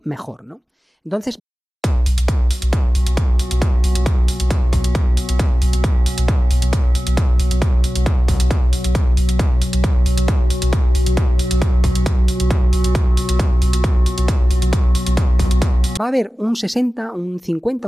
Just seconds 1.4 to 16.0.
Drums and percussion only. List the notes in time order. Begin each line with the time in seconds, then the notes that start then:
1.84 kick, closed hi-hat
2.06 open hi-hat
2.18 closed hi-hat
2.28 kick, closed hi-hat
2.51 open hi-hat
2.62 closed hi-hat
2.73 kick, closed hi-hat
2.95 open hi-hat
3.07 closed hi-hat
3.17 kick, closed hi-hat
3.39 open hi-hat
3.51 closed hi-hat
3.62 kick, closed hi-hat
3.84 open hi-hat
3.95 closed hi-hat
4.06 kick, closed hi-hat
4.28 open hi-hat
4.40 closed hi-hat
4.50 kick, closed hi-hat
4.73 kick, open hi-hat
4.84 closed hi-hat
4.95 kick, closed hi-hat
5.17 open hi-hat
5.29 closed hi-hat
5.39 kick, closed hi-hat
5.62 open hi-hat
5.73 closed hi-hat
5.84 kick, closed hi-hat
6.06 open hi-hat
6.18 closed hi-hat
6.28 kick, closed hi-hat
6.51 open hi-hat
6.62 closed hi-hat
6.73 kick, closed hi-hat
6.95 open hi-hat
7.07 closed hi-hat
7.17 kick, closed hi-hat
7.40 open hi-hat
7.51 closed hi-hat
7.62 kick, closed hi-hat
7.84 open hi-hat
7.95 closed hi-hat
8.06 kick, closed hi-hat
8.28 kick, open hi-hat
8.40 closed hi-hat
8.51 kick, closed hi-hat
8.73 open hi-hat
8.84 closed hi-hat
8.95 kick, closed hi-hat
9.17 open hi-hat
9.29 closed hi-hat
9.39 kick, closed hi-hat
9.62 open hi-hat
9.73 closed hi-hat
9.84 kick, closed hi-hat
10.06 open hi-hat
10.18 closed hi-hat
10.28 kick, closed hi-hat
10.50 open hi-hat
10.62 closed hi-hat
10.73 kick, closed hi-hat
10.95 open hi-hat
11.06 closed hi-hat
11.17 kick, closed hi-hat
11.39 open hi-hat
11.51 closed hi-hat
11.62 kick, closed hi-hat
11.84 kick, open hi-hat
11.95 closed hi-hat
12.06 kick, closed hi-hat
12.28 open hi-hat
12.40 closed hi-hat
12.51 kick, closed hi-hat
12.73 open hi-hat
12.84 closed hi-hat
12.95 kick, closed hi-hat
13.17 open hi-hat
13.29 closed hi-hat
13.39 kick, closed hi-hat
13.62 open hi-hat
13.73 closed hi-hat
13.84 kick, closed hi-hat
14.06 open hi-hat
14.18 closed hi-hat
14.28 kick, closed hi-hat
14.51 open hi-hat
14.62 closed hi-hat
14.73 kick, closed hi-hat
14.95 open hi-hat
15.07 closed hi-hat
15.17 kick, closed hi-hat
15.39 kick, open hi-hat
15.51 closed hi-hat
15.62 kick, closed hi-hat
15.84 open hi-hat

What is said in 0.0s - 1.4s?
mejor, ¿no? Entonces